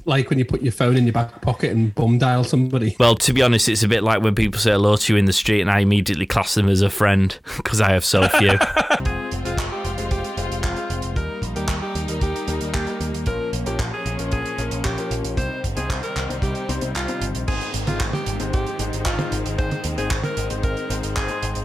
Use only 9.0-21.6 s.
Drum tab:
CC |----------------|----------------|----------------|----------------|
HH |x-xxx-xxxxxxxxxx|x-xxx-xxxxxxxxxx|x-xxx-xxxxxxxxxx|x-xxxxxxxxxxxxxx|
CP |----x-------x---|----x-------x---|----x-------x---|----x-x-----x---|
T1 |----------------|----------------|----------------|----------------|
BD |o---o---o---o---|o-o-o---o---o---|o---o---o---o---|o-o-o---o-------|

CC |x---------------|----------------|
HH |xxxxxxxxxxxxxxxx|xxxxxxxxxxxxxxxx|
CP |----x-------x---|----x-------x---|
T1 |---o-o-------o--|-o---o----------|
BD |o---o---o---o---|o---o---o---o---|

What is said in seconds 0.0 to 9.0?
Like when you put your phone in your back pocket and bum dial somebody. Well, to be honest, it's a bit like when people say hello to you in the street, and I immediately class them as a friend because I have so few.